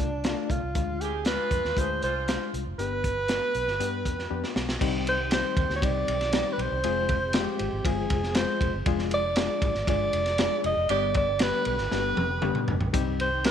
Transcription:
Already playing: D4
0.00 C2
0.24 A3 D4 F4, snare, closed hi-hat
0.50 C2 F4, kick, closed hi-hat
0.63 C2
0.75 D2 G#3 D4 F4, kick, closed hi-hat
1.01 C4 D#4 G4 G#4, closed hi-hat
1.25 G#3 D4 F4 B4, snare, closed hi-hat
1.51 F2, kick, closed hi-hat
1.65 D#2, snare
1.76 D2 G#3 D4 F4 G#4 C5, kick, closed hi-hat
2.02 C2 G#3 D4 F4 C5, closed hi-hat
2.28 G#3 D4 F4, snare, closed hi-hat
2.54 C2, closed hi-hat
2.66 F1
2.78 G1 B3 D4 G4 B4, closed hi-hat
3.04 kick, closed hi-hat
3.28 B3 D4 G4, snare, closed hi-hat
3.54 B1, closed hi-hat
3.67 G1, snare
3.80 G2 B3 D4 G4, closed hi-hat
4.05 F2, kick, closed hi-hat
4.19 snare
4.30 F2 B3 D4 G4
4.44 snare
4.56 B1, snare
4.69 snare
4.80 C2 D#3 G3 C4 D#4 G4, kick, crash
5.07 C5, ride
5.31 G3 C4 D#4 G4 C5, snare, ride
5.57 D#2, kick, ride
5.70 D2, snare
5.76 C#5
5.82 C2 G3 C4 D#4 G4 D5, kick, ride
6.08 B1, ride
6.21 snare, ride
6.33 G3 C4 D#4 G4, snare, ride
6.53 B4
6.58 B1 C5, ride
6.72 C2
6.84 F1 F3 G#3 C4 F4 G#4, ride
7.09 kick, ride
7.33 G#3 C4 F4 G4 C5, snare, ride
7.59 G#1, ride
7.73 G#1
7.85 G1 G#3 C4 F4 G#4, kick, ride
8.10 F1, kick, ride
8.23 snare
8.35 G#3 C4 F4 G#4 C5, snare, ride
8.61 F1, kick, ride
8.74 G1
8.86 F1 G#3 D4 F4 G#4, kick, ride
8.99 snare
9.11 D5, ride
9.36 G#3 D4 F4 G#4, snare, ride
9.62 G#1, kick, ride
9.75 G#1, snare
9.87 G1 G#3 D4 F4 G#4 D5, kick, ride
10.13 F1, ride
10.26 snare, ride
10.38 G#3 D4 F4 G#4, snare, ride
10.64 F1 D#5, ride
10.77 F1
10.89 G1 D3 G3 B3 D4 G4 D5, ride
11.14 D5, kick, ride
11.39 G3 B3 D4 G4 B4, snare, ride
11.65 B1 B4, ride
11.78 G#1, snare
11.91 G1 G3 B3 D4 G4, snare
12.16 F1, high tom
12.42 G3 B3 D4 G4, mid tom
12.55 mid tom
12.68 F1, floor tom
12.81 B1, floor tom
12.93 C2 D#3 G3 C4 D#4 G4, kick, hi-hat pedal, ride
13.20 C5, ride
13.44 G3 C4 D#4 G4 C5, snare, ride

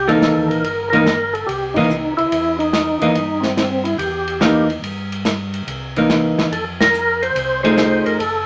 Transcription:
Already playing: C2
0.08 E3 A#3 D#4 A4, ride
0.22 snare, hi-hat pedal, ride
0.36 D#2
0.48 A#1 A#4, ride
0.64 G1, ride
0.90 E3 A#3 D#4 A#4, ride
1.06 snare, hi-hat pedal, ride
1.33 A4, ride
1.46 C2 G4, ride
1.74 E3 A#3 D#4, kick, ride
1.90 hi-hat pedal
2.17 C2 E4, ride
2.32 E2, ride
2.59 D#4, ride
2.73 snare, hi-hat pedal, ride
2.99 E2 E3 A#3 D#4, ride
3.15 G2, ride
3.40 C4, snare, ride
3.57 snare, hi-hat pedal, ride
3.84 E4, ride
3.98 E2 G4, ride
4.28 ride
4.41 E3 A#3 D#4, snare, hi-hat pedal, ride
4.70 ride
4.82 G2, ride
5.12 ride
5.25 snare, hi-hat pedal, ride
5.54 ride
5.67 C2, ride
5.96 E3 A#3 D#4, ride
6.10 snare, hi-hat pedal, ride
6.38 C2, snare, ride
6.51 F2 A4, ride
6.81 A#4, snare, ride
6.94 hi-hat pedal
7.22 C5, ride
7.35 C2, ride
7.63 F3 A3 D#4 G#4 C5, ride
7.77 snare, hi-hat pedal, ride
8.05 F1 A#4, ride
8.18 F#1 A4, ride

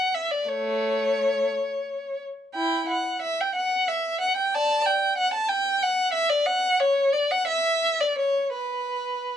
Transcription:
Already playing: F#5
0.14 E5
0.31 D5
0.48 A3 C#5
2.55 E4 G5
2.89 F#5
3.22 E5
3.41 G5
3.55 F#5
3.88 E5
4.21 F#5
4.37 G5
4.54 D5 A5
4.86 G5
5.18 F#5
5.34 A5
5.49 G5
5.82 F#5
6.13 E5
6.30 D5
6.46 F#5
6.80 C#5
7.13 D5
7.31 F#5
7.47 E5
8.00 D5
8.18 C#5
8.54 B4

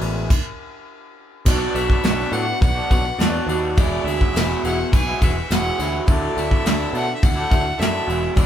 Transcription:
Already playing: E2 B2 E3 G#3 B3 E4 G#4 B4 D5 E5 G#5 E6
0.01 A1 E3 G#3 B3 G#4, ride
0.30 kick, crash
1.45 B1 B2 F#3 B3 D4 F#4 B4 D5 F#5 D6, kick, crash
1.50 F#4
1.75 B1 B3 D4 F#4 E5, crash
1.90 B3 D4 F#4, kick
2.03 B1 B2 F#3 B3 D4 F#4 B4 D5, snare, crash
2.32 A2 F#3 B3 D4 F#4 B4 E5 F#5, crash
2.47 muted clean electric guitar stroke
2.61 B1 F#3 B3 D4 F#4 B4 D5 F#5, kick, crash
2.75 B3 D4 F#4
2.90 B1 F#3 B3 D4 F#4, kick, crash
3.06 muted clean electric guitar stroke
3.19 E2 B2 F#3 B3 D4 F#4 B4 D5, snare, crash
3.47 D#2 F#3 B3 F#4, crash
3.51 D4 F#4
3.77 E1 E2 B2 F#3 G#3 B3 E4 F#4 G#4 D5 E5 G#5 E6, kick, crash
4.04 D2 B3 F#4 E5, crash
4.08 F#3 G#3
4.21 F#3 G#3 B3 E4, kick
4.34 E1 E2 B2 F#3 G#3 B3 F#4 G#4 E5, snare, crash
4.39 E4
4.64 E1 F#3 G#3 B3 E4 F#4 G#4 E5 F#5, crash
4.80 muted clean electric guitar stroke
4.92 B1 F#3 G#3 B3 F#4 G#4 B4 G#5, kick, crash
5.07 F#3 G#3 B3 E4
5.21 E1 F#3 G#3 B3 E4 F#4 E5, kick, crash
5.37 muted clean electric guitar stroke
5.50 E1 E2 B2 F#3 G#3 B3 E4 F#4 G#4 E5 F#5, snare, crash
5.79 D2 F#3 G#3 B3 E4 F#4, crash
6.07 D2 D3 F#3 A3 D4 E4 F#4 D5 E5 F#5 A5, kick, crash
6.35 D2 A3 E4 F#4, crash
6.39 E5
6.51 A3 D4 E4, kick
6.65 D2 D3 F#3 A3 D4 E4 F#4 D5 E5, snare, crash
6.93 B2 F#3 A3 D4 E4 F#4 D5 E5, crash
6.97 F#5
7.09 muted clean electric guitar stroke
7.16 E5
7.21 D2 D3 A3 E4 F#4 D5 E5 F#5, kick, crash
7.36 A3 D4 E4
7.49 D2 F#3 A3 D4 E4 F#4, kick, crash
7.65 muted clean electric guitar stroke
7.78 F#2 D3 F#3 A3 D4 E4 F#4 D5 E5 F#5, crash
7.82 snare
8.06 E1 E2 B2 F#3 G#3 B3 E4 F#4 G#4 B4 G#5, crash
8.11 F#4 E5
8.35 E1 E2 B2 F#3 G#3 B3 E4 F#4 D5, kick, crash

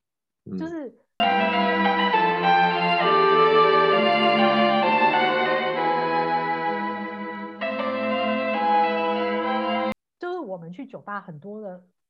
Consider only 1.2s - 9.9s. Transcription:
1.23 G2 E4 B4 G5
1.40 E5
1.52 F5
1.84 G5
1.98 B5
2.13 F2 F4 A4 A5
2.43 G5
2.72 F5
3.01 E2 G4 A4 D5
3.34 A4
3.63 G4
3.92 D2 F4 D5 F5
4.38 G5
4.52 F5
4.69 G5
4.82 D#2 F#4 C5 A5
5.13 F#5
5.45 D#5
5.60 F#5
5.75 E2 E4 B4 G#5
6.69 G#2
7.61 A2 C4 C5 E5
7.79 D5
7.93 E5
8.11 F5
8.24 E5
8.53 G#2 E4 B4 G#5
8.84 E5
9.15 F5
9.44 A2 C5 G5
9.62 F5
9.75 G5

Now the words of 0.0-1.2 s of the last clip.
嗯、就是